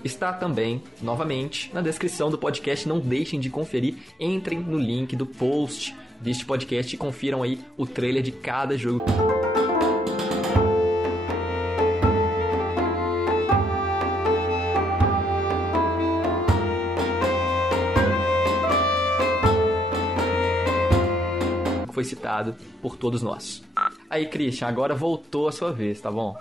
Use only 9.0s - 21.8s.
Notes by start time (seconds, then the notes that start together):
Already playing: F4 G4 A4 C5
9.07 riq, frame drum, tombak dum
9.18 A4, tombak ka
9.29 C5
9.43 A#4
9.55 A4, riq, tombak tek, frame drum
9.69 F4
9.75 E4
9.81 F4, riq, tombak tek, frame drum
10.06 riq, tombak ka
10.19 riq
10.30 riq, frame drum
10.44 riq
10.48 A#4
10.55 F2 A4, frame drum, tombak dum
10.69 tombak ka
11.04 tombak tek, frame drum
11.28 A#4, tombak tek, frame drum
11.55 tombak ka
11.78 A4, tombak tek, frame drum
12.02 A4, frame drum, tombak dum
12.16 tombak ka
12.41 A#4
12.50 A4, tombak tek, frame drum
12.60 G4
12.69 A4
12.77 F4, tombak tek, frame drum
12.86 E4
12.95 F4
13.03 tombak ka
13.27 A4, tombak tek, frame drum
13.48 F2 G4 A4, frame drum, tombak dum
13.54 G4
13.65 tombak ka
14.01 tombak tek, frame drum
14.25 A4, tombak tek, frame drum
14.49 A4, tombak ka
14.74 G4, tombak tek, frame drum
15.00 G4, frame drum, tombak dum
15.13 tombak ka
15.50 tombak tek, frame drum
15.73 E4, tombak tek, frame drum
15.99 E4
16.23 F4, tombak tek, frame drum
16.38 tombak ka
16.48 F2 A#4, riq, frame drum, tombak dum
16.61 tombak ka
16.97 A#4, riq, tombak tek, frame drum
17.21 C5, riq, tombak tek, frame drum
17.47 riq, tombak ka
17.71 A#4, riq, tombak tek, frame drum
17.96 C5, riq, tombak dum, frame drum
18.09 tombak ka
18.45 riq, tombak tek, frame drum
18.63 E5
18.69 D5, riq, tombak tek, frame drum
18.96 riq, tombak ka
19.19 C5, riq, tombak tek, frame drum
19.43 F2 A4, riq, frame drum, tombak dum
19.57 tombak ka
19.92 A4, riq, tombak tek, frame drum
20.16 A#4, riq, tombak tek, frame drum
20.43 riq, tombak ka
20.66 C5, riq, tombak tek, frame drum
20.90 F4, riq, frame drum, tombak dum
21.04 riq, tombak ka
21.41 riq, tombak tek, frame drum
21.65 riq, tombak tek, frame drum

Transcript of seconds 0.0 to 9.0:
Está também, novamente, na descrição do podcast. Não deixem de conferir. Entrem no link do post deste podcast e confiram aí o trailer de cada jogo